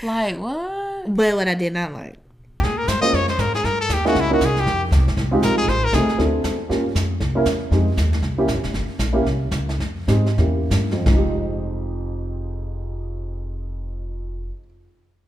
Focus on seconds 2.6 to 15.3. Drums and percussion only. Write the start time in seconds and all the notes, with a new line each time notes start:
2.63 brush sweep, kick, snare
2.88 kick, snare, hi-hat pedal
3.03 snare
3.13 brush sweep, kick, snare
3.28 snare
3.38 kick, snare, hi-hat pedal
3.54 snare
3.64 brush sweep, kick, snare
3.89 kick, snare, hi-hat pedal
4.06 snare
4.15 brush sweep, kick, snare
4.41 kick, snare, hi-hat pedal
4.57 snare
4.66 brush sweep, kick, snare
4.92 kick, snare, hi-hat pedal
5.08 snare
5.17 brush sweep, kick, snare
5.43 kick, snare, hi-hat pedal
5.68 brush sweep, kick, snare
5.93 kick, snare, hi-hat pedal
6.09 snare
6.19 brush sweep, kick, snare
6.44 kick, snare, hi-hat pedal
6.70 brush sweep, kick, snare
6.95 kick, snare, hi-hat pedal
7.20 brush sweep, kick, snare
7.46 kick, snare, hi-hat pedal
7.71 brush sweep, kick, snare
7.97 kick, snare, hi-hat pedal
8.13 snare
8.22 brush sweep, kick, snare
8.48 kick, snare, hi-hat pedal
8.64 snare
8.73 brush sweep, kick, snare
8.99 kick, snare, hi-hat pedal
9.25 brush sweep, kick, snare
9.51 kick, snare, hi-hat pedal
9.69 snare
9.79 brush sweep, kick, snare
10.08 kick, snare, hi-hat pedal
10.26 snare
10.38 brush sweep, kick, snare
10.71 kick, snare, hi-hat pedal
10.91 snare
11.06 kick, snare